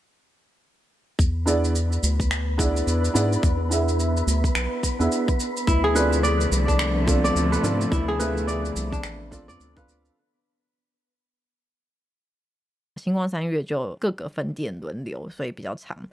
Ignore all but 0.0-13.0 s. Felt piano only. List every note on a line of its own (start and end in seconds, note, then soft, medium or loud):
1.46 1.72 B3 medium
1.46 1.73 D4 medium
1.46 1.73 E4 medium
1.46 1.73 G#4 medium
1.46 1.73 D5 medium
2.58 3.12 B3 medium
2.58 3.12 D4 medium
2.58 3.12 E4 medium
2.58 3.12 G#4 medium
2.58 3.13 D5 medium
3.14 3.40 B3 medium
3.14 3.41 D4 medium
3.14 3.41 E4 medium
3.14 3.41 G#4 medium
3.14 3.42 D5 loud
3.69 4.95 B3 medium
3.69 4.95 D4 medium
3.69 4.96 E4 medium
3.69 4.96 G#4 medium
3.73 4.97 E5 medium
4.99 5.25 B3 medium
4.99 5.25 D4 medium
4.99 5.25 E4 medium
4.99 5.25 G#4 medium
4.99 5.26 E5 medium
5.94 6.21 C4 medium
5.94 6.21 D4 medium
5.94 6.21 F4 medium
5.94 6.22 A4 medium
5.94 6.22 D5 medium
7.06 7.60 C4 medium
7.06 7.60 D4 medium
7.06 7.61 F4 medium
7.06 7.61 A4 medium
7.06 7.61 D5 loud
7.62 7.89 C4 loud
7.62 7.89 D4 medium
7.62 7.90 F4 medium
7.62 7.90 A4 medium
7.62 7.90 D5 loud
8.18 9.30 F3 medium
8.18 9.30 A3 medium
8.18 9.29 C4 medium
8.18 9.29 D4 medium
8.18 9.31 E5 medium
9.31 9.72 C4 medium
9.31 9.72 D4 medium
9.31 9.72 F4 medium
9.31 9.73 A4 medium
9.31 9.73 D5 loud
9.76 10.14 C4 medium
9.76 10.14 D4 medium
9.76 10.14 F4 medium
9.76 10.15 A4 medium
9.76 10.15 F5 loud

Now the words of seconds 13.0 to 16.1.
星光三月就各个分店轮流，所以比较长。